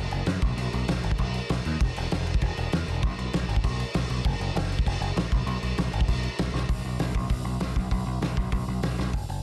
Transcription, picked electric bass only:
0.12 F#1
0.27 F#2
0.42 B1
0.57 B1
0.74 B1
0.88 B1
1.04 G#1
1.19 B1
1.50 B1
1.66 D#2
1.81 E1
1.97 E1
2.13 E1
2.42 E1
2.58 E1
2.73 E2
2.88 E1
3.03 B1
3.18 B1
3.34 B1
3.48 G#1
3.64 B1
3.95 B1
4.10 B1
4.25 F#1
4.40 F#1
4.55 F#1
4.87 F#1
5.01 F#1
5.16 A#1
5.32 B1
5.47 B1
5.63 B1
5.78 B1
5.93 G#1
6.08 B1
6.39 B1
6.53 B1
6.69 B1
6.85 B1
7.00 B1
7.15 B1
7.30 B1
7.45 B1
7.60 B1
7.76 B1
7.91 B1
8.06 B1
8.21 B1
8.37 B1
8.52 B1
8.68 B1
8.83 B1
8.99 B1
9.13 F#1
9.29 F#1

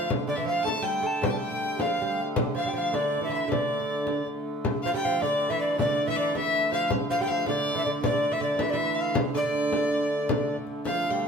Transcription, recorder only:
Already playing: F5
0.29 D5
0.39 E5
0.48 F5
0.67 A5
0.86 G5
1.06 A5
1.26 G5
1.82 F5
2.58 F5
2.69 G5
2.78 F5
2.95 D5
3.24 E5
3.35 E5
3.52 D5
4.87 F5
4.95 G5
5.05 F5
5.22 D5
5.50 E5
5.60 D5
5.80 D5
6.07 E5
6.18 D5
6.36 E5
6.73 F5
7.11 F5
7.21 G5
7.31 F5
7.49 D5
7.77 E5
7.85 D5
8.05 D5
8.33 E5
8.43 D5
8.62 E5
8.70 D5
8.77 E5
9.01 F5
9.37 D5
10.86 F5

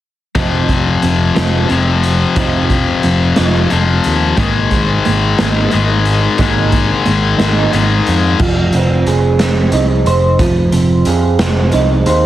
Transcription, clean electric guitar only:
0.35 F3 C4 D#4
0.68 F3 C4
1.03 F3 C4
1.35 F3 C4 D#4
1.69 F3 C4
2.36 F3 C4 D#4
2.70 F3 C4
3.04 F3 C4
3.37 F3 C4 D#4
3.70 F3 C4
4.37 G#3 A#3 D#4
4.72 G#3 A#3
5.05 G#3 A#3
5.39 G#3 A#3 D#4
5.72 G#3 A#3
6.38 G#3 A#3 D#4
6.72 G#3 A#3
7.05 G#3 A#3
7.38 G#3 A#3 D#4
7.72 G#3 A#3
8.39 F3
8.74 C4
9.07 G#4
9.41 C4
9.73 D#4
10.07 C5
10.40 F3
10.72 C4
11.07 G#4
11.40 C4
11.73 D#4
12.07 C5

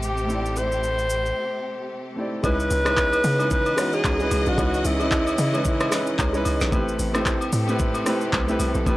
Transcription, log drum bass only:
2.44 C#2
2.71 C#2
3.24 C#3
4.05 C#2
4.31 C#2
4.47 B1
4.58 C#2
4.85 C#2
5.38 C#3
6.19 C#2
6.46 C#2
6.61 B1
6.72 A1
6.99 A1
7.53 A2
8.33 C2
8.60 C2
8.75 B1
8.86 A1

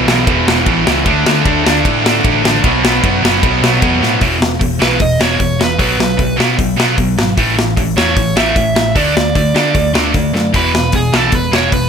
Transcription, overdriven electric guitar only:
4.82 B4
5.02 D#5
5.22 C#5
5.63 B4
5.81 B4
7.97 C#5
8.38 E5
8.97 D5
9.36 D5
10.56 B4
10.95 G#4
11.15 A4
11.35 B4
11.55 C#5
11.74 B4

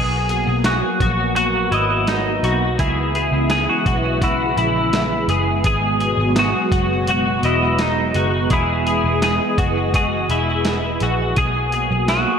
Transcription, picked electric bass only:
Already playing: B1
0.47 B1
1.00 A#1
1.72 G#1
2.43 B1
2.79 C#2
3.32 C#2
3.86 B1
4.57 A#1
5.28 F#1
5.64 G#1
6.17 G#1
6.72 F#1
7.43 E1
8.15 F#1
8.51 E1
9.04 E1
9.58 F#1
10.29 E1
11.01 A#1
11.37 B1
11.91 B1

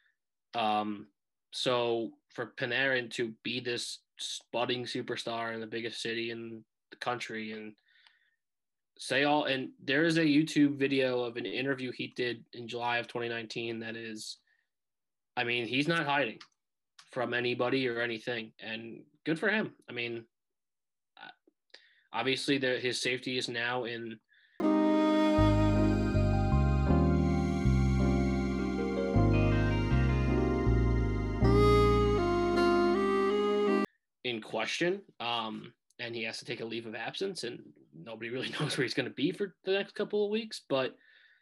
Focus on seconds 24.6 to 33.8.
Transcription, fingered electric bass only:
24.63 F1
25.38 G#1
26.14 G1
26.52 C#2
26.89 D#2
27.65 C2
29.15 G#1
29.91 C2
30.66 A#1
31.05 G#1
31.42 A#1
32.17 G1
33.68 F1

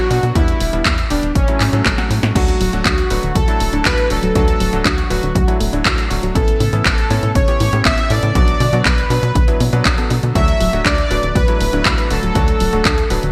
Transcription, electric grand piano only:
0.10 F#3 B3 D4 F#4
0.35 G3 B3 D4 E4
0.73 G3 B3 D4 E4
1.11 G3 B3 D4 G4
1.48 F#3 A3 C#4 E4
1.73 F#3 A3 C#4 A4
1.98 F#3 A3 C#4 F#4
2.36 F#3 A3 D4 F#4
2.73 F#3 A3 D4 F#4
3.10 F#3 A3 D4 B4
3.48 F#3 A3 D4 E4
3.73 F#3 A3 D4 E4
4.10 F#3 A3 D4 F#4
4.35 F#3 A3 D4 F#4
4.73 F#3 A3 D4 F#4
5.10 F#3 A3 D4 B4
5.48 F#3 A3 D4 E4
5.73 F#3 A3 D4 E4
6.10 F#3 A3 D4 F#4
6.35 B3 C#4 E4 A4
6.73 B3 C#4 E4 A4
7.10 B3 C#4 E4 C#5
7.48 B3 C#4 E4 G4
7.73 B3 C#4 E4 G4
8.10 B3 C#4 E4 A4
8.35 F#3 B3 D4 F#4
8.73 F#3 B3 D4 F#4
9.10 F#3 B3 D4 B4
9.48 F#3 B3 D4 E4
9.73 F#3 B3 D4 B4
9.98 F#3 B3 D4 A4
10.35 F#3 A3 D4 F#4
10.73 F#3 A3 D4 F#4
11.11 F#3 A3 D4 B4
11.48 F#3 A3 D4 E4
11.73 F#3 A3 D4 E4
12.11 F#3 A3 D4 F#4
12.36 F#3 A3 D4 F#4
12.73 F#3 A3 D4 F#4
13.10 F#3 A3 D4 B4

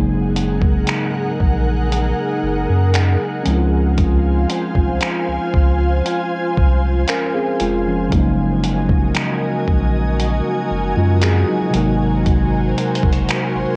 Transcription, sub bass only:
Already playing: F#1
1.40 A#1
2.43 F#1
2.69 F#2
3.47 C#2
4.75 C2
5.28 C#2
5.54 C#2
6.57 C2
7.61 F1
8.12 F#1
9.68 A#1
10.71 F#1
10.97 F#2
11.74 G#1
13.03 F#1
13.55 G#1

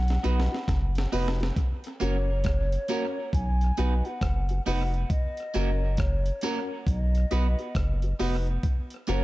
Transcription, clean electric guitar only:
0.23 B3 D#4 F#4 B4
1.12 B3 D#4 F#4 B4
2.00 A#3 C#4 F#4 A#4
2.89 A#3 C#4 F#4 A#4
3.77 B3 D#4 F#4 B4
4.66 B3 D#4 F#4 B4
5.54 A#3 C#4 F#4 A#4
6.43 A#3 C#4 F#4 A#4
7.31 B3 D#4 F#4 B4
8.19 B3 D#4 F#4 B4
9.07 A#3 C#4 F#4 A#4

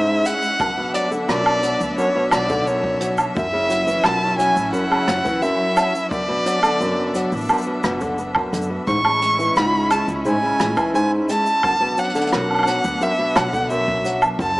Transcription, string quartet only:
Already playing: G#3 C#4 E4 E5
0.60 F#3 B3 D4
3.36 C#4 E4
6.12 B3 D4
8.87 G#3 C#4 E4
11.63 F#3 B3 D4
14.40 C#4 E4 A4

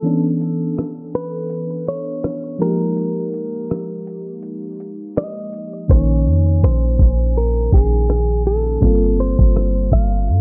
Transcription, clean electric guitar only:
Already playing: A4
1.15 B4
1.88 C#5
2.62 A#4
5.18 D#5
5.91 C#5
6.64 C5
7.38 A#4
7.74 G#4
8.47 A4
9.20 C5
9.93 F5

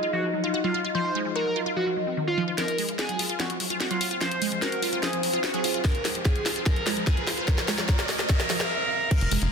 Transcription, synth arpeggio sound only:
0.03 F4
0.13 F3
0.23 F3
0.33 F#3
0.44 F4
0.54 F#4
0.64 F#3
0.74 F4
0.85 F4
0.95 F3
1.05 F3
1.15 G#3
1.25 F3
1.36 F#4
1.46 F#3
1.56 F4
1.66 F4
1.76 F3
1.87 F3
1.97 F#3
2.07 C4
2.17 D#3
2.27 F#3
2.38 F3
2.48 F4
2.58 F3
2.68 F3
2.78 G#3
2.89 F3
2.99 F#4
3.09 F#3
3.19 F4
3.29 F4
3.40 F3
3.50 F3
3.60 F#3
3.70 F4
3.80 F#4
3.91 F#3
4.01 F4
4.11 F4
4.21 F3
4.32 F3
4.42 G#3
4.52 F3
4.62 F#4
4.72 F#3
4.83 F4
4.93 F4
5.03 F3
5.13 F3
5.23 F#3
5.34 F4
5.44 F#4
5.54 F#3
5.64 F4
5.74 F4
5.85 F3
5.95 F3
6.05 G#3
6.15 F3
6.25 F4
6.36 F3
6.46 F4
6.56 F4
6.66 F3
6.76 F3
6.87 G#3
6.97 F3
7.07 F4
7.17 F3
7.27 F4
7.38 F4
7.48 F3
7.58 F3
7.68 G#3
7.78 F3
7.89 F3
7.99 F3
8.09 G#3
8.19 F3
8.29 F3
8.40 F3
8.50 F3
8.60 F3
9.11 F3
9.21 F3
9.31 G#3
9.42 F3

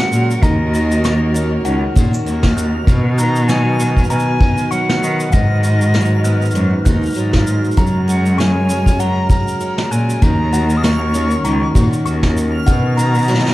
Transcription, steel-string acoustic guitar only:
Already playing: F#3 G#3 C#4 F#4
0.43 D#3
0.73 F#4
1.04 A#3
1.34 C#4
1.65 D#3
1.95 F#4
2.26 A#3
2.88 B2
3.18 D#4
3.49 F#3
3.80 B3
4.10 B2
4.41 D#4
4.72 F#3
5.33 G#2
5.63 D#4
5.94 F#3
6.24 B3
6.55 G#2
6.85 D#4
7.16 F#3
7.77 F#3
8.08 G#4
8.38 C#4
8.69 C#4
9.00 F#3
9.30 G#4
9.61 C#4
10.22 D#3
10.53 F#4
10.83 A#3
11.14 C#4
11.45 D#3
11.75 F#4
12.06 A#3
12.66 B2
12.98 D#4
13.28 F#3

